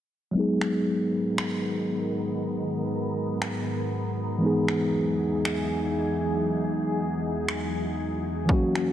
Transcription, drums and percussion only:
0.61 finger snap medium
1.38 finger snap loud
3.42 finger snap loud
4.68 finger snap medium
5.45 finger snap loud
7.49 finger snap loud
8.49 kick loud
8.75 finger snap medium

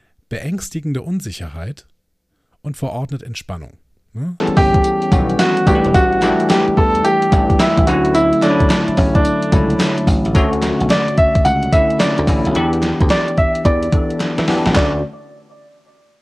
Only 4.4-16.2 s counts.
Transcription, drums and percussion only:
4.47 closed hi-hat soft
4.57 kick loud
4.57 open hi-hat medium
4.74 kick loud
4.74 closed hi-hat medium
4.84 closed hi-hat medium
4.84 tambourine medium
5.02 closed hi-hat medium
5.12 kick loud
5.12 closed hi-hat medium
5.12 tambourine medium
5.30 closed hi-hat soft
5.39 snare loud
5.39 clap medium
5.39 closed hi-hat medium
5.39 tambourine loud
5.57 closed hi-hat medium
5.67 kick medium
5.67 closed hi-hat medium
5.67 tambourine medium
5.84 closed hi-hat soft
5.94 kick loud
5.94 closed hi-hat medium
5.94 tambourine medium
6.12 closed hi-hat medium
6.22 snare medium
6.22 clap medium
6.22 closed hi-hat medium
6.22 tambourine medium
6.40 closed hi-hat medium
6.50 snare loud
6.50 clap medium
6.50 closed hi-hat medium
6.50 tambourine medium
6.68 closed hi-hat soft
6.77 kick loud
6.77 open hi-hat medium
6.95 closed hi-hat medium
7.05 closed hi-hat medium
7.05 tambourine medium
7.22 closed hi-hat medium
7.32 kick loud
7.32 closed hi-hat medium
7.32 tambourine medium
7.50 kick medium
7.50 closed hi-hat soft
7.60 snare loud
7.60 clap loud
7.60 closed hi-hat medium
7.60 tambourine loud
7.77 kick loud
7.77 closed hi-hat medium
7.87 closed hi-hat medium
7.87 tambourine medium
8.05 closed hi-hat medium
8.15 closed hi-hat medium
8.15 tambourine medium
8.33 closed hi-hat soft
8.42 snare medium
8.42 clap medium
8.42 closed hi-hat medium
8.42 tambourine medium
8.60 kick loud
8.60 closed hi-hat medium
8.70 snare loud
8.70 clap medium
8.70 closed hi-hat medium
8.70 tambourine loud
8.88 closed hi-hat soft
8.97 kick loud
8.97 open hi-hat medium
9.15 kick loud
9.15 closed hi-hat medium
9.25 closed hi-hat medium
9.25 tambourine medium
9.42 closed hi-hat medium
9.52 kick loud
9.52 closed hi-hat medium
9.52 tambourine medium
9.70 closed hi-hat medium
9.80 snare loud
9.80 clap medium
9.80 closed hi-hat medium
9.80 tambourine loud
9.98 closed hi-hat medium
10.07 kick loud
10.07 open hi-hat medium
10.07 tambourine medium
10.25 closed hi-hat medium
10.35 kick loud
10.35 closed hi-hat medium
10.35 tambourine medium
10.53 closed hi-hat medium
10.62 snare medium
10.62 clap medium
10.62 closed hi-hat medium
10.62 tambourine medium
10.80 closed hi-hat medium
10.90 snare loud
10.90 clap medium
10.90 closed hi-hat medium
10.90 tambourine medium
11.08 closed hi-hat soft
11.18 kick loud
11.18 closed hi-hat medium
11.35 kick loud
11.35 closed hi-hat medium
11.45 closed hi-hat medium
11.45 tambourine medium
11.63 closed hi-hat medium
11.73 kick loud
11.73 closed hi-hat medium
11.73 tambourine medium
11.90 closed hi-hat soft
12.00 snare loud
12.00 clap medium
12.00 closed hi-hat medium
12.00 tambourine loud
12.18 closed hi-hat medium
12.27 kick medium
12.27 open hi-hat medium
12.27 tambourine medium
12.45 closed hi-hat medium
12.55 closed hi-hat medium
12.73 closed hi-hat soft
12.82 snare medium
12.82 clap medium
12.82 closed hi-hat medium
13.01 kick loud
13.01 closed hi-hat medium
13.10 snare loud
13.10 clap medium
13.10 closed hi-hat medium
13.28 closed hi-hat soft
13.38 kick loud
13.38 closed hi-hat medium
13.55 closed hi-hat medium
13.65 kick medium
13.65 closed hi-hat medium
13.83 closed hi-hat medium
13.93 kick loud
13.93 closed hi-hat medium
14.10 closed hi-hat soft
14.20 snare medium
14.20 clap medium
14.20 closed hi-hat medium
14.38 snare medium
14.38 closed hi-hat medium
14.48 snare medium
14.48 open hi-hat medium
14.65 snare medium
14.65 closed hi-hat medium
14.75 kick loud
14.75 snare loud
14.75 clap medium

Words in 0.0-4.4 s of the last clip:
beängstigende Unsicherheit und verordnet Entspannung. Ne?